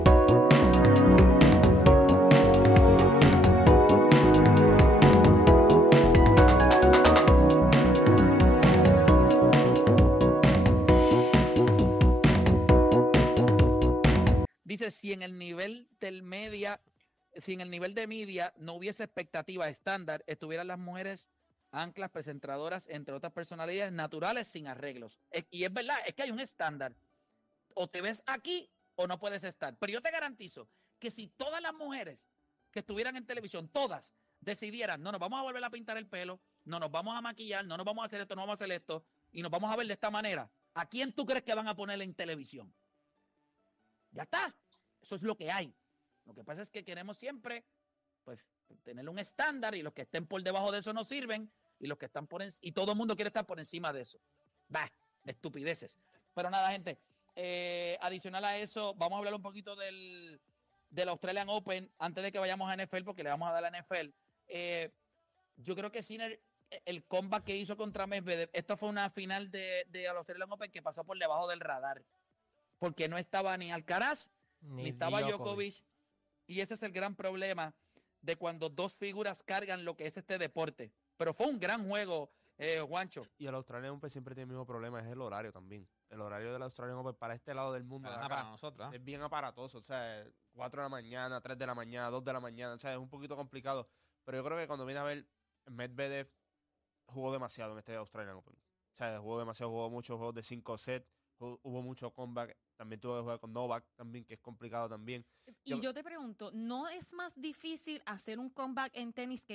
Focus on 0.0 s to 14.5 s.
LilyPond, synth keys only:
\new Staff \with { instrumentName = "Synth keys" } { \time 4/4 \key b \major \tempo 4 = 133 << { r1 | r1 | r1 | r4. b''8 fis''8 gis''8 fis''8 dis''8 |
r1 | r1 | r1 | r1 | } \\ { <dis' fis' b' cis''>1 | <cis' fis' ais' cis''>1 | <dis' fis' gis' b'>2. <dis' fis' gis' b'>4 | <e' fis' gis' b'>2 <dis' fis' b' cis''>2 |
<dis' b' cis''>1 | <dis' b' cis''>2~ <dis' b' cis''>8 <dis' b' cis''>4. | <dis' fis' b'>1 | <dis' fis' b'>1 | } >> }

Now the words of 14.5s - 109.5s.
dice si en el nivel del media, si en el nivel de media no hubiese expectativa estándar, estuvieran las mujeres anclas, presentadoras, entre otras personalidades naturales sin arreglos. Y es verdad, es que hay un estándar. O te ves aquí o no puedes estar. Pero yo te garantizo que si todas las mujeres que estuvieran en televisión, todas, decidieran, no nos vamos a volver a pintar el pelo, no nos vamos a maquillar, no nos vamos a hacer esto, no vamos a hacer esto, y nos vamos a ver de esta manera, ¿a quién tú crees que van a poner en televisión? Ya está. Eso es lo que hay. Lo que pasa es que queremos siempre, pues, tener un estándar y los que estén por debajo de eso no sirven y los que están por en- y todo el mundo quiere estar por encima de eso. Bah, estupideces. Pero nada, gente. eh, adicional a eso, vamos a hablar un poquito del, del Australian Open antes de que vayamos a NFL, porque le vamos a dar a la NFL. Eh, yo creo que Sinner, el comeback que hizo contra Medvedev, esta fue una final de, de Australian Open que pasó por debajo del radar, porque no estaba ni Alcaraz Ni- ni estaba ni Djokovic. Y ese es el gran problema de cuando dos figuras cargan lo que es este deporte. Pero fue un gran juego, eh, Juancho. Y el Australian Open siempre tiene el mismo problema, es el horario también. El horario del Australian Open para este lado del mundo acá, para nosotros. ¿ah? es bien aparatoso. O sea, 4 de la mañana, 3 de la mañana, 2 de la mañana. O sea, es un poquito complicado. Pero yo creo que cuando viene a ver, Medvedev jugó demasiado en este Australian Open. O sea, jugó demasiado, jugó muchos juegos de 5 sets, hu- hubo mucho comeback. También tuvo que jugar con Novak también, que es complicado también. Y Yo- yo te pregunto, ¿no es más difícil hacer un comeback en tenis que